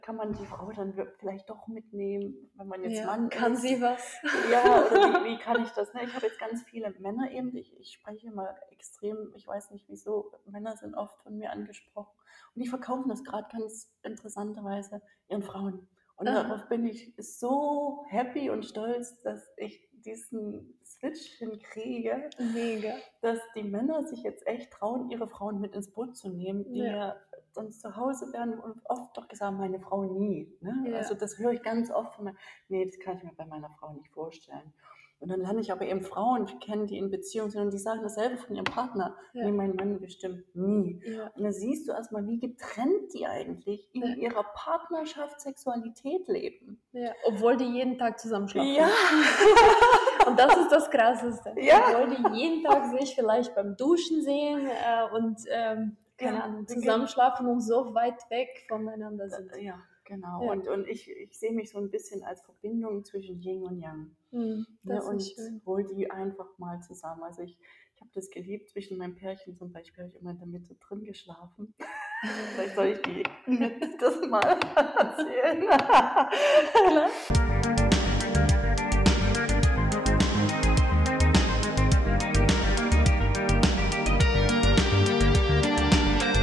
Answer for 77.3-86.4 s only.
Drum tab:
HH |x-xxx-xxx-xxx-xx|x-xxx-xxx-xxx-xx|x-xxx-xxx-xxx-xx|x-xxx-xxx-xxx-xx|
SD |----o-------o---|----o-------o---|----o-------o---|----o-------o---|
BD |o---o---o---o---|o---o---o---o---|o---o---o---o---|o---o---o---o---|